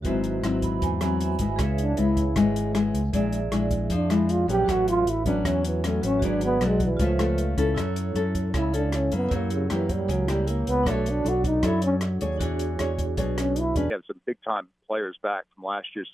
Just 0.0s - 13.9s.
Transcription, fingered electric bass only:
X:1
M:4/4
L:1/8
Q:1/4=155
K:C#phr
V:1 name="Fingered electric bass" clef=bass
G,,,2 G,,,2 E,,3 G,,, | C,,2 C,,2 G,,,3 C,, | _B,,,2 B,,,2 =F,,3 B,,, | A,,,2 A,,,2 E,,3 A,,, |
G,,,2 B,,,2 C,,3 C,, | [K:F#m] F,,2 F,,2 C,,3 F,, | F,,2 F,,2 C,,3 C,, | B,,,2 B,,,2 F,,3 ^D,, |
E,,2 E,,2 B,,,3 E,, |]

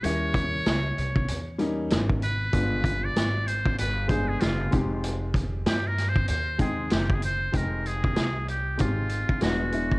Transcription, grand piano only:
X:1
M:4/4
L:1/16
Q:"Swing 16ths" 1/4=96
K:Fm
V:1 name="Grand piano"
[G,B,D_F]4- [G,B,DF] z4 z [G,B,DE]4 z2 | [A,=B,=DF]4- [A,B,DF] z4 z [A,B,DA]4 [A,CEG]2- | [A,CEG]4 z6 [A,CEg]4 z2 | [A,CEg]4- [A,CEg] z3 [A,CEG]4 [^G,=B,=D^F]2 [G,B,D=E]2 |]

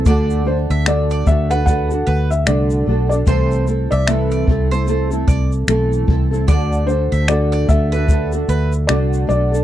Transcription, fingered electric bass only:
X:1
M:4/4
L:1/16
Q:"Swing 16ths" 1/4=75
K:Dmix
V:1 name="Fingered electric bass" clef=bass
D,,3 D,,3 D,,4 D,,2 C,,2 B,,,2 | C,,3 C,,3 C,,4 C,,2 B,,,2 C,,2 | D,,3 D,,3 D,,4 D,,2 C,,2 B,,,2 |]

